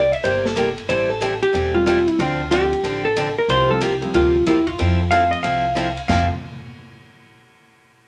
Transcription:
0.00 0.11 C2 loud
0.00 0.12 D5 loud
0.12 0.24 E5 loud
0.12 ride soft
0.23 0.76 G1 medium
0.23 0.45 C3 medium
0.23 0.45 G3 medium
0.23 0.45 A#3 medium
0.23 0.45 E4 medium
0.23 0.45 G4 medium
0.23 0.45 C5 loud
0.23 ride medium
0.45 0.89 A4 loud
0.45 snare medium
0.56 0.67 C3 medium
0.56 0.67 G3 medium
0.56 0.67 A#3 medium
0.56 0.68 E4 medium
0.56 0.68 G4 medium
0.56 hi-hat pedal medium
0.56 ride medium
0.78 ride soft
0.89 1.41 A1 medium
0.89 1.10 E3 medium
0.89 1.10 G3 medium
0.89 1.10 C4 medium
0.89 1.10 E4 medium
0.89 1.10 A4 medium
0.89 1.10 C5 loud
0.89 ride medium
1.10 1.42 A4 loud
1.21 1.32 E3 medium
1.21 1.32 G3 medium
1.21 1.33 C4 medium
1.21 1.33 E4 medium
1.21 1.33 A4 medium
1.21 hi-hat pedal medium
1.21 ride medium
1.43 1.72 G4 loud
1.43 ride soft
1.53 2.06 E1 medium
1.53 1.74 E3 medium
1.53 1.74 G3 medium
1.53 1.75 C4 medium
1.53 1.75 E4 medium
1.53 1.75 A4 medium
1.53 ride medium
1.74 2.16 G3 medium
1.74 2.16 A3 medium
1.74 2.16 C4 medium
1.74 2.17 E4 medium
1.74 1.85 F4 medium
1.74 2.17 G4 medium
1.86 1.97 E3 medium
1.86 1.97 G3 medium
1.86 1.98 C4 medium
1.86 1.98 E4 medium
1.86 2.07 F4 medium
1.86 1.98 A4 medium
1.86 hi-hat pedal medium
1.86 ride medium
2.07 2.20 E4 medium
2.07 ride soft
2.19 2.71 D2 loud
2.19 2.40 D3 medium
2.19 2.40 F3 medium
2.19 2.40 C4 medium
2.19 2.40 D4 medium
2.19 2.53 F4 medium
2.19 2.40 A4 medium
2.19 ride medium
2.50 2.62 D3 medium
2.50 2.69 F3 medium
2.50 2.62 F3 medium
2.50 2.69 A3 medium
2.50 2.69 C4 medium
2.50 2.63 C4 medium
2.50 2.69 D4 medium
2.50 2.63 D4 medium
2.50 2.70 F4 medium
2.50 3.04 G4 medium
2.50 2.63 A4 medium
2.50 hi-hat pedal medium
2.50 ride medium
2.73 ride soft
2.83 3.35 A1 medium
2.83 3.05 D3 medium
2.83 3.05 F3 medium
2.83 3.05 C4 medium
2.83 3.05 D4 medium
2.83 3.05 A4 medium
2.83 ride medium
3.05 3.35 A4 medium
3.16 3.27 D3 medium
3.16 3.28 F3 medium
3.16 3.28 C4 medium
3.16 3.28 D4 medium
3.16 3.28 A4 medium
3.16 hi-hat pedal medium
3.16 ride medium
3.38 3.50 A#4 medium
3.48 4.00 C2 loud
3.48 3.70 C3 medium
3.48 3.70 F3 medium
3.48 3.70 A#3 medium
3.48 3.70 F4 medium
3.48 3.71 G4 medium
3.48 3.70 C5 loud
3.48 ride medium
3.68 3.80 F3 medium
3.68 3.80 G3 medium
3.68 3.80 A#3 medium
3.68 3.80 C4 medium
3.68 3.80 F4 medium
3.68 3.83 A4 medium
3.81 3.92 C3 medium
3.81 3.92 F3 medium
3.81 3.92 A#3 medium
3.81 3.93 F4 medium
3.81 3.93 G4 medium
3.81 4.15 G4 medium
3.81 hi-hat pedal medium
3.81 ride medium
4.01 4.43 F3 medium
4.01 4.44 G3 medium
4.01 4.44 A#3 medium
4.01 4.44 C4 medium
4.01 4.44 E4 medium
4.01 ride soft
4.14 4.41 D2 medium
4.14 4.35 C3 medium
4.14 4.35 F3 medium
4.14 4.35 A#3 medium
4.14 4.35 F4 medium
4.14 4.47 F4 medium
4.14 4.35 G4 medium
4.14 ride medium
4.46 4.74 E2 medium
4.46 4.58 C3 medium
4.46 4.58 F3 medium
4.46 4.58 A#3 medium
4.46 4.67 E4 medium
4.46 4.58 F4 medium
4.46 4.58 G4 medium
4.46 hi-hat pedal medium
4.46 ride medium
4.67 5.76 F4 medium
4.67 kick medium
4.67 ride soft
4.78 5.32 F2 medium
4.78 5.00 F3 medium
4.78 5.00 C4 medium
4.78 5.00 E4 medium
4.78 5.00 A4 medium
4.78 ride medium
5.11 5.60 F3 medium
5.11 5.23 F3 medium
5.11 5.60 A3 medium
5.11 5.60 C4 medium
5.11 5.23 C4 medium
5.11 5.23 E4 medium
5.11 5.61 F4 medium
5.11 5.23 A4 medium
5.11 5.60 E5 medium
5.11 5.31 F5 medium
5.11 hi-hat pedal medium
5.11 ride medium
5.31 5.43 D#5 medium
5.31 ride soft
5.43 5.96 C2 medium
5.43 5.64 F3 medium
5.43 5.65 C4 medium
5.43 5.65 E4 medium
5.43 5.65 A4 medium
5.43 6.01 F5 medium
5.43 ride medium
5.75 5.87 F3 medium
5.75 5.87 C4 medium
5.75 5.88 E4 medium
5.75 5.88 A4 medium
5.75 hi-hat pedal medium
5.75 ride medium
5.97 ride soft
6.08 6.28 F1 medium
6.08 6.27 F3 medium
6.08 6.25 F3 medium
6.08 6.27 A3 medium
6.08 6.27 C4 medium
6.08 6.25 C4 medium
6.08 6.27 E4 medium
6.08 6.26 E4 medium
6.08 6.27 F4 medium
6.08 6.26 A4 medium
6.08 6.28 F5 medium
6.08 kick loud
6.08 snare medium
6.08 crash medium

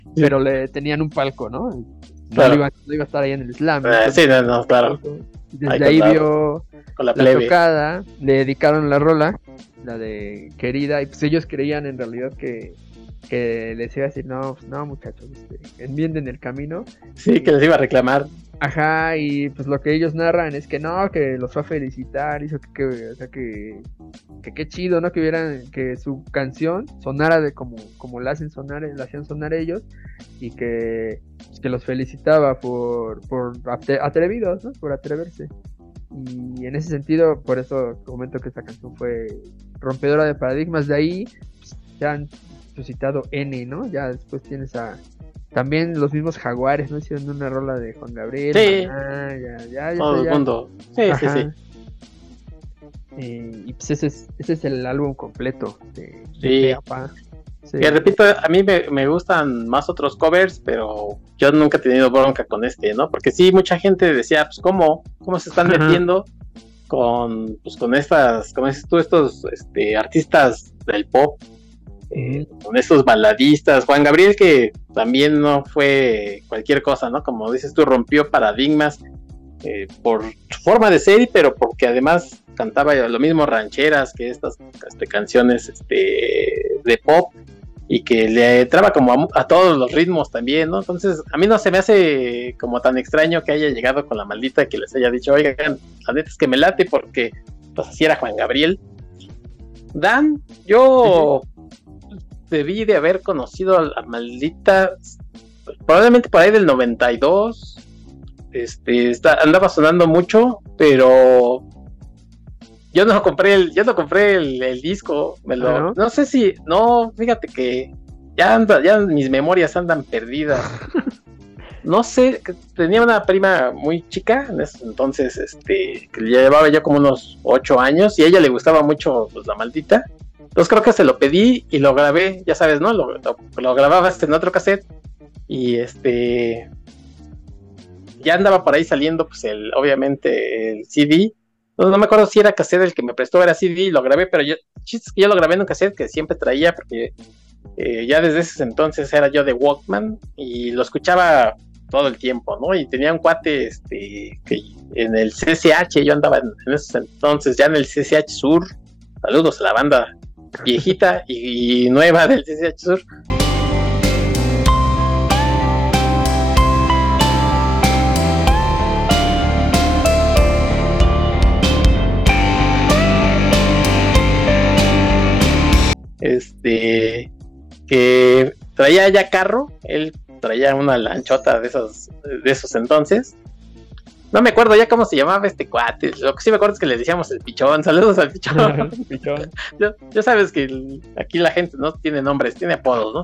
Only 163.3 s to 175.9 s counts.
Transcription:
163.30 164.35 G2 medium
163.30 164.02 G3 medium
163.30 164.34 C4 medium
163.30 163.40 D4 medium
163.30 163.43 C5 medium
163.30 163.67 C6 medium
163.39 163.68 G1 medium
163.39 165.29 G4 medium
163.39 164.03 D5 medium
163.39 snare medium
163.39 ride medium
163.71 164.00 G1 medium
163.71 164.66 D4 medium
164.02 164.32 G1 medium
164.02 165.92 G3 medium
164.02 164.66 C5 medium
164.02 snare medium
164.02 ride medium
164.34 164.63 B1 medium
164.34 164.96 C4 medium
164.34 ride medium
164.63 164.95 C2 medium
164.63 168.41 C3 medium
164.63 166.25 C3 medium
164.63 168.41 G3 medium
164.63 168.42 E4 medium
164.63 165.30 C5 medium
164.63 kick medium
164.63 ride soft
164.68 165.27 C6 medium
164.97 165.26 C2 medium
164.97 166.23 E4 medium
165.29 165.59 C2 medium
165.29 167.19 C5 medium
165.29 165.93 D5 medium
165.29 165.94 A5 medium
165.29 snare medium
165.29 ride medium
165.60 165.90 C2 medium
165.60 167.19 G4 medium
165.92 166.22 C2 medium
165.92 167.83 C4 medium
165.92 166.57 C5 medium
165.92 166.57 G5 medium
165.92 snare medium
165.92 ride medium
166.24 166.53 C2 medium
166.24 166.87 E4 medium
166.24 ride medium
166.57 166.85 C2 medium
166.57 168.15 C3 medium
166.57 167.23 C5 medium
166.57 166.89 C6 medium
166.57 kick loud
166.57 ride medium
166.88 167.17 C2 medium
166.88 168.15 E4 medium
166.88 167.20 B5 loud
167.20 167.48 C2 medium
167.20 168.50 C5 medium
167.20 167.83 D5 medium
167.20 167.83 A5 medium
167.20 snare medium
167.20 ride medium
167.52 167.80 C2 medium
167.52 168.47 G4 medium
167.83 168.11 C2 medium
167.83 168.50 C4 medium
167.83 168.47 C5 medium
167.83 168.47 G5 medium
167.83 snare medium
167.83 ride medium
168.15 168.43 E2 medium
168.15 168.47 E4 medium
168.15 ride medium
168.46 168.75 D1 medium
168.46 170.05 D2 medium
168.46 172.22 D3 medium
168.46 172.22 C4 medium
168.46 172.22 F4 medium
168.46 169.10 C5 medium
168.46 169.12 A5 medium
168.46 kick medium
168.46 ride medium
168.79 169.07 D1 medium
168.79 170.04 A3 medium
169.09 169.38 D1 medium
169.09 170.68 F4 medium
169.09 169.73 D5 medium
169.09 169.69 F5 medium
169.09 snare medium
169.09 ride medium
169.42 169.70 D1 medium
169.42 171.00 C4 medium
169.73 170.02 D1 medium
169.73 171.31 D3 medium
169.73 170.37 C5 medium
169.73 170.05 F5 medium
169.73 snare medium
169.73 ride medium
170.04 170.33 D1 medium
170.04 170.67 A3 medium
170.04 170.34 E5 medium
170.04 ride medium
170.36 170.65 D1 medium
170.36 171.95 D2 medium
170.36 171.00 C5 medium
170.36 171.59 D5 medium
170.36 kick medium
170.36 ride medium
170.68 170.97 D1 medium
170.68 171.93 A3 medium
171.00 171.28 D1 medium
171.00 172.26 F4 medium
171.00 171.63 D5 medium
171.00 kick medium
171.32 171.60 D1 medium
171.32 172.26 C4 medium
171.42 kick medium
171.62 171.91 D1 medium
171.62 172.26 D3 medium
171.62 172.25 C5 medium
171.62 snare medium
171.85 kick medium
171.95 172.23 F#1 medium
171.95 172.26 A3 medium
172.26 172.54 G1 medium
172.26 173.84 G2 medium
172.26 172.58 G2 medium
172.26 172.58 D3 medium
172.26 172.58 G3 medium
172.26 172.88 C5 medium
172.26 172.93 G5 medium
172.26 kick loud
172.26 ride medium
172.58 172.87 G1 medium
172.58 172.89 G2 medium
172.58 172.89 D3 medium
172.58 172.90 G3 medium
172.58 173.82 C4 medium
172.89 173.18 G1 medium
172.89 173.21 G2 medium
172.89 173.21 D3 medium
172.89 173.22 G3 medium
172.89 174.47 G4 medium
172.89 173.51 D5 medium
172.89 173.40 E5 medium
172.89 snare medium
172.89 ride medium
173.20 173.50 G1 medium
173.20 173.52 G2 medium
173.20 173.52 D3 medium
173.20 173.53 G3 medium
173.20 175.09 D4 medium
173.40 173.52 D5 medium
173.51 173.81 G1 medium
173.51 173.83 G2 loud
173.51 173.84 D3 medium
173.51 175.10 G3 medium
173.51 173.84 G3 loud
173.51 174.13 C5 medium
173.51 174.15 D5 medium
173.51 snare medium
173.51 ride medium
173.83 174.13 G1 medium
173.83 174.15 G2 medium
173.83 174.16 D3 medium
173.83 174.16 G3 medium
173.83 174.45 C4 medium
173.83 ride medium
174.14 174.43 G1 medium
174.14 175.41 G2 medium
174.14 174.47 G2 medium
174.14 174.47 D3 loud
174.14 174.48 G3 loud
174.14 174.77 C5 medium
174.14 174.48 C5 medium
174.14 kick loud
174.14 ride medium
174.46 174.75 G1 medium
174.46 174.78 G2 medium
174.46 174.79 D3 medium
174.46 174.78 G3 loud
174.46 175.42 C4 medium
174.46 175.70 D5 medium
174.77 175.07 G1 medium
174.77 175.08 G2 medium
174.77 175.09 D3 medium
174.77 175.09 G3 loud
174.77 175.41 G4 medium
174.77 175.40 D5 medium
174.77 snare medium
174.77 ride medium
175.09 175.38 G1 medium
175.09 175.40 G2 medium
175.09 175.40 D3 medium
175.09 175.40 G3 medium
175.09 175.93 D4 medium
175.40 175.70 D1 medium
175.40 175.71 D2 medium
175.40 175.72 D2 medium
175.40 175.72 A2 loud
175.40 175.72 D3 loud
175.40 175.93 C5 medium
175.40 snare medium
175.40 ride medium
175.73 175.93 D1 medium
175.73 175.93 D2 medium
175.73 175.93 A2 medium
175.73 175.93 D3 loud
175.73 kick loud
175.73 crash medium

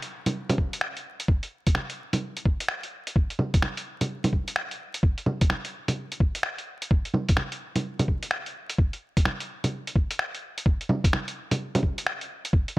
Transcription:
0.02 closed hi-hat soft
0.26 closed hi-hat medium
0.26 low bongo medium
0.49 closed hi-hat soft
0.49 low bongo medium
0.58 kick medium
0.73 closed hi-hat medium
0.81 finger snap loud
0.97 closed hi-hat soft
1.20 closed hi-hat medium
1.28 kick loud
1.43 closed hi-hat soft
1.67 kick loud
1.67 closed hi-hat medium
1.75 finger snap loud
1.75 low bongo soft
1.90 closed hi-hat soft
2.13 closed hi-hat medium
2.13 low bongo medium
2.37 closed hi-hat soft
2.45 kick loud
2.60 closed hi-hat medium
2.68 finger snap loud
2.83 closed hi-hat soft
3.07 closed hi-hat medium
3.16 kick loud
3.30 closed hi-hat soft
3.39 low bongo medium
3.54 kick loud
3.54 closed hi-hat medium
3.62 finger snap loud
3.62 low bongo soft
3.77 closed hi-hat soft
4.01 closed hi-hat medium
4.01 low bongo soft
4.24 closed hi-hat soft
4.24 low bongo medium
4.33 kick medium
4.48 closed hi-hat medium
4.56 finger snap loud
4.71 closed hi-hat soft
4.94 closed hi-hat medium
5.03 kick loud
5.18 closed hi-hat soft
5.26 low bongo medium
5.41 kick loud
5.41 closed hi-hat medium
5.50 finger snap loud
5.50 low bongo soft
5.65 closed hi-hat soft
5.88 closed hi-hat medium
5.88 low bongo soft
6.12 closed hi-hat soft
6.20 kick loud
6.35 closed hi-hat medium
6.43 finger snap loud
6.58 closed hi-hat soft
6.82 closed hi-hat medium
6.91 kick loud
7.05 closed hi-hat soft
7.14 low bongo medium
7.29 kick loud
7.29 closed hi-hat medium
7.37 finger snap loud
7.37 low bongo soft
7.52 closed hi-hat soft
7.76 closed hi-hat medium
7.76 low bongo soft
7.99 closed hi-hat soft
7.99 low bongo medium
8.08 kick medium
8.23 closed hi-hat soft
8.31 finger snap loud
8.46 closed hi-hat soft
8.70 closed hi-hat soft
8.78 kick loud
8.93 closed hi-hat soft
9.17 kick loud
9.17 closed hi-hat medium
9.25 finger snap medium
9.25 low bongo soft
9.40 closed hi-hat soft
9.64 closed hi-hat soft
9.64 low bongo soft
9.87 closed hi-hat soft
9.96 kick loud
10.11 closed hi-hat soft
10.19 finger snap loud
10.35 closed hi-hat soft
10.58 closed hi-hat medium
10.66 kick loud
10.81 closed hi-hat soft
10.89 low bongo medium
11.04 kick loud
11.04 closed hi-hat medium
11.13 finger snap medium
11.13 low bongo soft
11.28 closed hi-hat soft
11.51 closed hi-hat medium
11.51 low bongo medium
11.75 closed hi-hat soft
11.75 low bongo medium
11.83 kick medium
11.98 closed hi-hat medium
12.07 finger snap loud
12.21 closed hi-hat soft
12.45 closed hi-hat medium
12.53 kick loud
12.68 closed hi-hat soft

